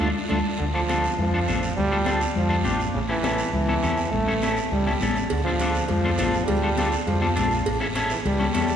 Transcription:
0.00 fretless electric bass D2, clean electric guitar D4 F4 A4, low conga
0.29 fretless electric bass D2, transistor combo organ A3 D4 F4, clean electric guitar D4 F4 A4, low conga, long guiro
0.58 fretless electric bass D2, trombone D3, long guiro
0.74 trombone F3, clean electric guitar D4 F4 A4
0.89 clean electric guitar D4 F4 A4, high conga, short guiro
1.04 short guiro
1.18 fretless electric bass F2, trombone F3, high conga, low conga, long guiro
1.34 clean electric guitar D4 F4 A4
1.48 fretless electric bass A1, clean electric guitar D4 F4 A4, high conga, short guiro
1.63 short guiro
1.77 fretless electric bass D2, trombone G3, high conga, low conga, long guiro
1.91 clean electric guitar D4 F4 A4
2.06 clean electric guitar D4 F4 A4, high conga, short guiro
2.21 short guiro
2.35 fretless electric bass F2, trombone F3, high conga, low conga, long guiro
2.49 clean electric guitar D4 F4 A4
2.64 fretless electric bass A1, clean electric guitar D4 F4 G4, high conga, short guiro
2.80 short guiro
2.94 fretless electric bass A1, trombone C#3, high conga, long guiro
3.09 trombone E3, clean electric guitar C#4 E4 A4, high conga
3.23 clean electric guitar C#4 E4 A4, high conga, short guiro
3.38 short guiro
3.53 fretless electric bass C#2, trombone E3, high conga, low conga, long guiro
3.68 clean electric guitar C#4 E4 A4, high conga
3.83 fretless electric bass E2, clean electric guitar C#4 E4 A4, high conga, short guiro
3.97 short guiro
4.11 fretless electric bass A1, trombone A3, high conga, low conga, long guiro
4.27 clean electric guitar C#4 E4 A4
4.42 clean electric guitar C#4 E4 A4, high conga, short guiro
4.56 short guiro
4.71 fretless electric bass C#2, trombone G3, high conga, low conga, long guiro
4.86 clean electric guitar C#4 E4 A4, high conga
5.01 fretless electric bass A1, clean electric guitar C#4 E4 A4, high conga, low conga, short guiro
5.16 short guiro
5.30 fretless electric bass D2, trombone D3, cowbell, high conga, long guiro
5.44 trombone F3, clean electric guitar D4 F4 A4, high conga
5.59 clean electric guitar D4 F4 A4, cowbell, high conga, short guiro
5.75 short guiro
5.87 fretless electric bass F2, trombone F3, cowbell, high conga, low conga, long guiro
6.04 clean electric guitar D4 F4 A4, high conga
6.18 fretless electric bass A1, clean electric guitar D4 F4 A4, cowbell, high conga, low timbale, short guiro
6.33 short guiro
6.44 fretless electric bass D2, trombone G3, cowbell, long guiro
6.49 high conga, low conga
6.63 clean electric guitar D4 F4 A4
6.77 clean electric guitar D4 F4 A4, cowbell, high conga, short guiro
6.92 short guiro
7.06 fretless electric bass F2, trombone F3, cowbell, high conga, low conga, long guiro
7.21 clean electric guitar D4 F4 A4, high conga
7.36 fretless electric bass A#1, clean electric guitar D4 F4 A4, cowbell, high conga, low conga, short guiro
7.51 short guiro
7.65 fretless electric bass A1, cowbell, high conga, long guiro
7.80 clean electric guitar C#4 E4 A4, high conga
7.95 clean electric guitar C#4 E4 A4, cowbell, high conga, short guiro
8.10 trombone E3, short guiro
8.24 fretless electric bass C#2, trombone G3, cowbell, high conga, low conga, long guiro
8.39 clean electric guitar C#4 E4 A4, high conga
8.53 fretless electric bass E2, trombone G3, clean electric guitar C#4 E4 A4, cowbell, high conga, short guiro
8.68 short guiro

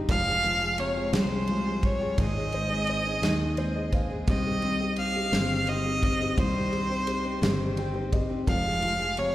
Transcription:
Already playing: upright piano G2 G3 D#4 G4 D#5 A#5
0.09 fingered electric bass F1, steel-string acoustic guitar F2 C3 F3 G#3 F4 G4, upright piano F3, violin F5, kick, ride
0.27 upright piano G#4
0.43 steel-string acoustic guitar F3 G#3 F4 G4, upright piano F3, ride
0.60 steel-string acoustic guitar F3 G#3 F4 G4, upright piano G#4
0.78 upright piano C3, violin C#5, ride
0.95 steel-string acoustic guitar F3 G#3 F4 G4, upright piano G#4
1.13 fingered electric bass C2, steel-string acoustic guitar F2 C3 F3 G#3 F4 G4, upright piano G#3, violin C5, snare, ride
1.32 upright piano G#4
1.47 steel-string acoustic guitar F3 G#3 F4 G4, upright piano F3, ride
1.65 steel-string acoustic guitar F3 G#3 F4 G4, upright piano G#4
1.83 violin C#5, kick, ride
2.00 steel-string acoustic guitar F3 G#3 F4 G4, upright piano G#4
2.18 fingered electric bass G#1, steel-string acoustic guitar G#2 D#3 G#3 C4 D#4 G#4, upright piano G#3, violin D#5, kick, ride
2.37 upright piano G#4
2.52 steel-string acoustic guitar G#3 C4 D#4 G#4, upright piano C5, ride
2.70 steel-string acoustic guitar G#3 C4 D#4 G#4, upright piano G#4
2.87 upright piano C5, ride
3.05 steel-string acoustic guitar G#3 C4 D#4 G#4, upright piano G#4
3.22 fingered electric bass D#2, steel-string acoustic guitar G#2 D#3 G#3 C4 D#4 G#4, upright piano D#4, snare, ride
3.41 upright piano G#4
3.57 steel-string acoustic guitar G#3 C4 D#4 G#4, upright piano C5, ride
3.75 steel-string acoustic guitar G#3 C4 D#4 G#4, upright piano G#4 D#5
3.92 upright piano C5 F5, kick, ride
4.09 steel-string acoustic guitar G#3 C4 D#4 G#4, upright piano G#4
4.27 fingered electric bass C2, steel-string acoustic guitar C3 D#3 C4 D#4 G4, upright piano C4, violin D#5, kick, ride
4.47 upright piano G4
4.62 steel-string acoustic guitar D#3 C4 D#4 G4, upright piano C4, ride
4.79 steel-string acoustic guitar C4 D#4 G4, upright piano G4
4.96 upright piano C4, violin F5, ride
5.14 steel-string acoustic guitar C4 D#4 G4, upright piano G4
5.32 fingered electric bass G1, steel-string acoustic guitar C3 D#3 C4 D#4 G4, upright piano C4, snare, ride
5.51 upright piano G4
5.67 steel-string acoustic guitar D#3 C4 D#4 G4, upright piano C4, violin D#5, ride
5.84 steel-string acoustic guitar C4 D#4 G4, upright piano G4
6.03 upright piano C4, kick, ride
6.19 steel-string acoustic guitar C4 D#4 G4, upright piano G4
6.37 fingered electric bass C2, steel-string acoustic guitar C3 D#3 C4 D#4 G4, upright piano G3, violin C5, kick, ride
6.56 upright piano C4
6.71 steel-string acoustic guitar D#3 C4 D#4 G4, upright piano G4, ride
6.89 upright piano C4, steel-string acoustic guitar C4 D#4 G4
7.07 upright piano G4, ride
7.24 upright piano C4, steel-string acoustic guitar C4 D#4 G4
7.41 fingered electric bass G1, steel-string acoustic guitar C3 D#3 C4 D#4 G4, upright piano G4, snare, ride
7.61 upright piano C4
7.77 steel-string acoustic guitar D#3 C4 D#4 G4, upright piano G4 G5, ride
7.94 upright piano C4, steel-string acoustic guitar C4 D#4 G4
8.13 upright piano G4 D#5, kick, ride
8.29 upright piano C4, steel-string acoustic guitar C4 D#4 G4
8.46 fingered electric bass F1, steel-string acoustic guitar F2 C3 F3 G#3 F4 G4, upright piano F3, violin F5, kick, ride
8.65 upright piano G#4
8.82 steel-string acoustic guitar F3 G#3 F4 G4, upright piano F3, ride
8.99 steel-string acoustic guitar F3 G#3 F4 G4, upright piano G#4
9.17 upright piano C3, violin C#5, ride

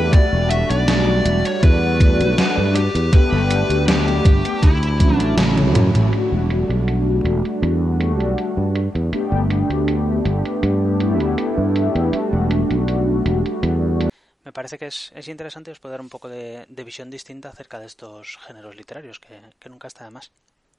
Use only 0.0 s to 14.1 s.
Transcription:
Already playing: analog polysynth A3 B3 D4 E4, lead electric guitar B4
0.12 analog polysynth G3 A3 D4 F#4, lead electric guitar D5, muted fretless electric bass stroke, kick, closed hi-hat
0.33 fretless electric bass E1
0.50 lead electric guitar E5, closed hi-hat
0.70 fretless electric bass B1, lead electric guitar D5, closed hi-hat
0.88 snare, closed hi-hat
1.25 fretless electric bass E1, closed hi-hat
1.45 lead electric guitar C#5, closed hi-hat
1.63 fretless electric bass E2, lead electric guitar B4, kick, closed hi-hat
2.00 analog polysynth G3 A3 D4 F#4, kick, closed hi-hat
2.20 fretless electric bass B1, closed hi-hat
2.38 snare, closed hi-hat
2.57 fretless electric bass G2
2.75 lead electric guitar G4, closed hi-hat
2.95 fretless electric bass E2, closed hi-hat
3.12 analog polysynth A3 B3 D4 G4, lead electric guitar B4, muted fretless electric bass stroke, kick, closed hi-hat
3.32 fretless electric bass G1, snare
3.51 closed hi-hat
3.69 fretless electric bass D2, closed hi-hat
3.88 lead electric guitar G4, snare, closed hi-hat
4.08 closed hi-hat
4.25 fretless electric bass G1, kick, closed hi-hat
4.45 closed hi-hat
4.63 fretless electric bass D2, lead electric guitar E4, kick, closed hi-hat
4.83 closed hi-hat
4.99 analog polysynth F#3 A3 C#4 E4, kick, closed hi-hat, high tom
5.15 lead electric guitar D4
5.20 fretless electric bass A1, closed hi-hat
5.37 fretless electric bass A1, snare, closed hi-hat, mid tom
5.58 closed hi-hat, mid tom
5.75 fretless electric bass F#2, closed hi-hat, mid tom
5.95 fretless electric bass A1, closed hi-hat, mid tom
6.11 analog polysynth G3 A3 D4 F#4, closed hi-hat
6.32 fretless electric bass E1
6.50 closed hi-hat
6.69 fretless electric bass B1, closed hi-hat
6.88 closed hi-hat
7.24 fretless electric bass E1, closed hi-hat
7.45 closed hi-hat
7.62 fretless electric bass E2, closed hi-hat
8.00 analog polysynth G3 A3 D4 F#4, closed hi-hat
8.20 fretless electric bass B1, closed hi-hat
8.38 closed hi-hat
8.57 fretless electric bass G2
8.75 closed hi-hat
8.95 fretless electric bass E2, closed hi-hat
9.12 analog polysynth A3 B3 D4 G4, muted fretless electric bass stroke, closed hi-hat
9.32 fretless electric bass G1
9.50 closed hi-hat
9.69 fretless electric bass D2, closed hi-hat
9.88 closed hi-hat
10.25 fretless electric bass G1, closed hi-hat
10.45 closed hi-hat
10.63 fretless electric bass G2, closed hi-hat
10.99 analog polysynth A3 B3 D4 E4, closed hi-hat
11.20 fretless electric bass D2, closed hi-hat
11.38 closed hi-hat
11.58 fretless electric bass G2
11.76 closed hi-hat
11.95 fretless electric bass E2, closed hi-hat
12.11 analog polysynth G3 A3 D4 F#4, muted fretless electric bass stroke, closed hi-hat
12.33 fretless electric bass E1
12.51 closed hi-hat
12.70 fretless electric bass B1, closed hi-hat
12.88 closed hi-hat
13.26 fretless electric bass E1, closed hi-hat
13.46 closed hi-hat
13.63 fretless electric bass E2, closed hi-hat
14.00 analog polysynth G3 A3 D4 F#4, closed hi-hat

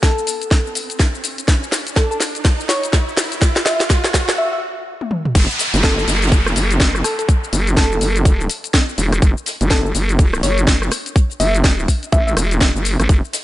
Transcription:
Already playing: riser
0.03 soft synth lead A4, kick, snare, closed hi-hat, shaker
0.18 shaker
0.26 closed hi-hat, open hi-hat, shaker
0.42 closed hi-hat, shaker
0.51 kick, snare, closed hi-hat, shaker
0.66 closed hi-hat, shaker
0.75 closed hi-hat, open hi-hat, shaker
0.90 closed hi-hat, shaker
0.99 kick, snare, closed hi-hat, shaker
1.15 shaker
1.24 closed hi-hat, open hi-hat, shaker
1.38 closed hi-hat, shaker
1.48 kick, snare, closed hi-hat, shaker
1.63 shaker
1.72 snare, closed hi-hat, open hi-hat, shaker
1.87 closed hi-hat, shaker
1.96 soft synth lead A4, kick, snare, closed hi-hat, shaker
2.11 soft synth lead A4, shaker
2.20 snare, closed hi-hat, open hi-hat, shaker
2.35 closed hi-hat, shaker
2.44 kick, snare, closed hi-hat, open hi-hat, shaker
2.60 shaker
2.69 soft synth lead C#5, snare, closed hi-hat, open hi-hat, shaker
2.83 closed hi-hat, shaker
2.93 kick, snare, closed hi-hat, shaker
3.08 shaker
3.16 snare, closed hi-hat, open hi-hat, shaker
3.32 closed hi-hat, shaker
3.41 kick, snare, closed hi-hat, shaker
3.56 snare, closed hi-hat, shaker
3.66 soft synth lead E5, snare, closed hi-hat, open hi-hat, shaker
3.80 snare, closed hi-hat, shaker
3.90 kick, snare, closed hi-hat, shaker
4.04 snare, shaker
4.14 kick, snare, closed hi-hat, open hi-hat, shaker
4.29 snare, closed hi-hat, shaker
4.38 soft synth lead E5
4.53 soft synth lead E5
5.01 high tom
5.11 mid tom
5.25 mid tom
5.35 wobble bass F#1, kick, closed hi-hat, crash, downlifter, shaker
5.50 shaker
5.59 snare, closed hi-hat, open hi-hat, shaker
5.74 wobble bass F#1, closed hi-hat, shaker
5.83 soft synth lead A4, kick, snare, closed hi-hat, shaker
5.98 soft synth lead A4, shaker
6.07 wobble bass F#1, snare, closed hi-hat, open hi-hat, shaker
6.14 snare, closed hi-hat
6.22 snare, closed hi-hat, shaker
6.27 snare, closed hi-hat
6.31 kick, closed hi-hat, open hi-hat, shaker
6.46 cross-stick, shaker
6.56 wobble bass F#1, closed hi-hat, open hi-hat, shaker
6.71 closed hi-hat, shaker
6.80 kick, snare, closed hi-hat, shaker
6.95 cross-stick, shaker
7.04 soft synth lead A4, cross-stick, closed hi-hat, open hi-hat, shaker
7.19 soft synth lead A4, closed hi-hat, shaker
7.28 kick, closed hi-hat, shaker
7.44 closed hi-hat, shaker
7.53 wobble bass F#1, closed hi-hat, open hi-hat, shaker
7.67 closed hi-hat, shaker
7.77 soft synth lead A4, kick, snare, closed hi-hat, shaker
7.92 shaker
8.01 wobble bass F#1, closed hi-hat, open hi-hat, shaker
8.16 closed hi-hat, shaker
8.25 kick, closed hi-hat, shaker
8.40 closed hi-hat, shaker
8.49 closed hi-hat, open hi-hat, shaker
8.64 closed hi-hat, shaker
8.74 kick, snare, closed hi-hat, shaker
8.89 shaker
8.98 wobble bass E1, closed hi-hat, open hi-hat, shaker
9.12 cross-stick, closed hi-hat, shaker
9.22 wobble bass F#1, kick, closed hi-hat, shaker
9.37 shaker
9.46 snare, closed hi-hat, open hi-hat, shaker
9.61 wobble bass F#1, closed hi-hat, shaker
9.70 soft synth lead A4, kick, snare, closed hi-hat, shaker
9.85 soft synth lead A4, shaker
9.95 wobble bass F#1, closed hi-hat, open hi-hat, shaker
10.09 closed hi-hat, shaker
10.18 kick, closed hi-hat, open hi-hat, shaker
10.33 cross-stick, shaker
10.43 wobble bass F#1, soft synth lead C#5, closed hi-hat, open hi-hat, shaker
10.58 closed hi-hat, shaker
10.67 kick, snare, closed hi-hat, shaker
10.82 cross-stick, shaker
10.90 cross-stick, closed hi-hat, open hi-hat, shaker
11.06 closed hi-hat, shaker
11.16 kick, closed hi-hat, shaker
11.29 closed hi-hat, shaker
11.40 wobble bass F#1, soft synth lead E5, closed hi-hat, open hi-hat, shaker
11.55 closed hi-hat, shaker
11.64 kick, snare, closed hi-hat, shaker
11.79 shaker
11.88 kick, closed hi-hat, open hi-hat, shaker
12.03 closed hi-hat, shaker
12.12 wobble bass A1, soft synth lead E5, kick, closed hi-hat, shaker
12.27 soft synth lead E5, closed hi-hat, shaker
12.37 wobble bass E1, cross-stick, closed hi-hat, open hi-hat, shaker
12.51 closed hi-hat, shaker
12.61 kick, snare, closed hi-hat, shaker
12.75 wobble bass F#1, shaker
12.85 closed hi-hat, open hi-hat, shaker
13.00 wobble bass G#1, cross-stick, closed hi-hat, shaker
13.09 wobble bass F#1, kick, closed hi-hat, ride, shaker
13.25 shaker
13.33 snare, closed hi-hat, open hi-hat, ride, shaker

